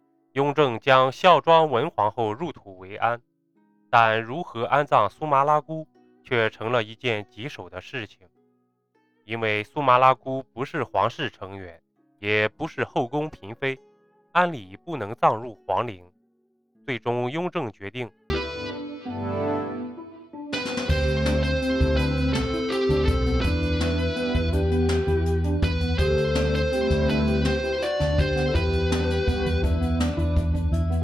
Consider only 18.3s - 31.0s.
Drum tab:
CC |------------------------------------------|x-----------------------------------------|------------------------------------------|------------------------------------------|
HH |------------------------------------------|---x--x--x--x--x--x--x--x--x--x--x--x--x--|x--x--x--x--x--x--x--x--x--x--x--x--x--x--|x--x--x--x--x--x--x--x--x--x--x--x--x--x--|
SD |------------------------------------o-o-o-|------o-----------------o-----------------|------o-----------------o-----------------|------o--------o--------o-----o--o-----o--|
BD |------------------------------------------|o--------------o--------------------o-----|o--------------o--------------------o-----|o--------------o--------------------o-----|

CC |------------------------------------------|
HH |x--x--x--x--x--x--x--x--x--x--x--x--x--x--|
SD |------o--o--------------o-----------------|
BD |o-----------o--o--o-----------o--o--------|